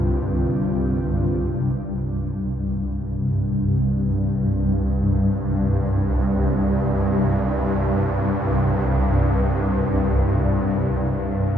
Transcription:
Already playing: C2 G2 D3 G3 C4 F4 G4 G5
1.41 C2 G2

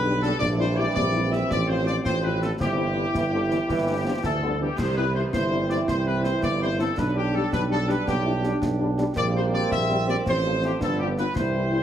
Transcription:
Already playing: B1 D3 G3 D4 B4
0.06 G3 D4 G4
0.21 G3 D4 G4 A4, snare
0.38 A#1 E3 G3 D4 D5, concert bass drum, snare, crash
0.58 G3 C4 E4 C5
0.76 G3 C4 E4 D5
0.94 A#1 C4 D5, concert bass drum, snare
1.12 G3 C4 E4
1.31 G3 C4 E4 E5, snare
1.50 A1 F3 C4 D5, concert bass drum, snare
1.67 F3 C4 F4 C5
1.85 F3 C4 F4 D5, snare
2.04 A1 F3 C4 F4 C5, concert bass drum, snare
2.23 F3 C4 F4 B4
2.40 F3 C4 F4 A4, snare
2.60 G1 E3 C4 E4 G4, concert bass drum, snare
2.76 G3 C4 E4
2.95 G3 C4 E4
3.15 G1 E3, concert bass drum, snare
3.31 D3 G3 C4 E4
3.48 E3 G3 C4 E4, snare
3.68 G1 E3, concert bass drum, snare
3.87 G3 B3 D4
4.04 F3 G3 B3 D4
4.22 D2 E3 A4, concert bass drum, snare
4.41 D3 G3 B3 D4
4.60 E3 G3 B3 D4 G4
4.77 C2 E3 C4 G4 C5, concert bass drum, snare, crash
4.96 G3 C4 E4 B4
5.14 G3 C4 E4 C5
5.33 G1 E4 C5, concert bass drum, snare
5.51 G3 C4 E4
5.70 G3 C4 E4 D5, snare
5.88 C2 C5, concert bass drum, snare
6.06 G3 C4 E4 B4
6.23 G3 C4 E4 C5, snare
6.42 G1 D5, concert bass drum, snare
6.61 G3 C4 E4 C5
6.79 G3 C4 E4 A4, snare
6.96 B1 G3 D4 B4, concert bass drum, snare
7.16 G3 D4 G4
7.34 G3 D4 G4 A4
7.52 B1 B4, concert bass drum, snare
7.70 G3 D4 G4 A4
7.88 G3 D4 G4 B4, snare
8.06 B1 B3 G4, concert bass drum, snare
8.24 G3 D4 E4 G4
8.43 G3 D4 G4, snare
8.62 B1, concert bass drum, snare
8.80 G3 D4 G4
8.98 G3 D4 G4, snare
9.16 A#1 G3 A#3 C4 D5, concert bass drum, snare, crash
9.34 G3 C4 G4 C5
9.53 G3 C4 G4 D5
9.71 A#1 E5, concert bass drum, snare
9.90 G3 C4 G4
10.07 G3 C4 G4 D5, snare
10.24 A1 F3 C4 C5, concert bass drum, snare
10.45 A3 C4 F4
10.62 A3 C4 F4 G4, snare
10.79 G1 B3 D4 A4, concert bass drum, snare
10.99 B3 D4 F4 G4
11.17 B3 D4 F4 B4, snare
11.34 C2 E3 C4 E4 C5, concert bass drum, snare
11.54 G3 C4 E4
11.73 G3 C4 E4

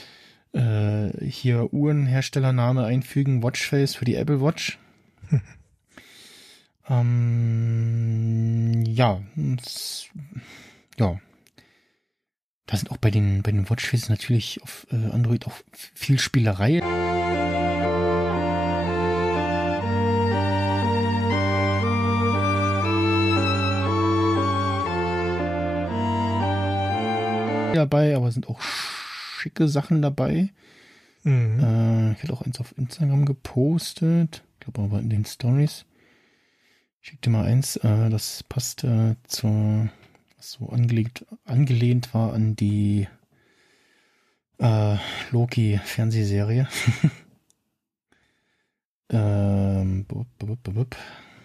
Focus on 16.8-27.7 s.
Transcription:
16.82 F2 F4 A4 F5
17.32 D4 F4
17.82 F4 A4 D5
18.34 D4 F4 A#5
18.86 F4 A4 A5
19.34 D4 F4
19.83 G2 A#3 A#4 A#5
20.31 D4 G4
20.82 A#3 A#4
21.30 D4 G4 C6
21.83 A#3 A#4 D6
22.33 D4 G4
22.84 E4 A4 E6
23.36 C#4 G4
23.86 E4 A4 C#6
24.36 C#4 G4
24.86 F2 F4 A4 A5
25.38 D4 F4
25.89 G2 A#3 E4 A#5
26.40 D4 G4 G5
26.92 A2 A3 F4
27.47 D4 A4 F5

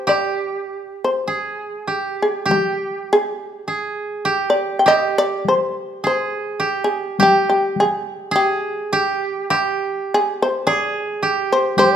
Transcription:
0.07 G4 D5, taiko rim
1.04 C5
1.28 G#4
1.88 G4
2.22 G#4
2.46 G4, taiko high
2.51 G4
3.13 G#4
3.68 G#4
4.25 G4
4.50 D5
4.79 G5
4.86 G4 D#5, taiko rim
5.18 D5
5.45 C5, taiko high
6.04 G#4 C5
6.60 G4
6.84 G#4
7.19 G4, taiko high
7.49 G4
7.76 taiko high
7.80 G#4
8.31 G#4
8.36 G4
8.93 G4
9.50 G4, taiko rim
10.14 G#4
10.42 C5
10.67 G#4 D5
11.23 G4
11.52 C5
11.77 G4 D5, taiko high

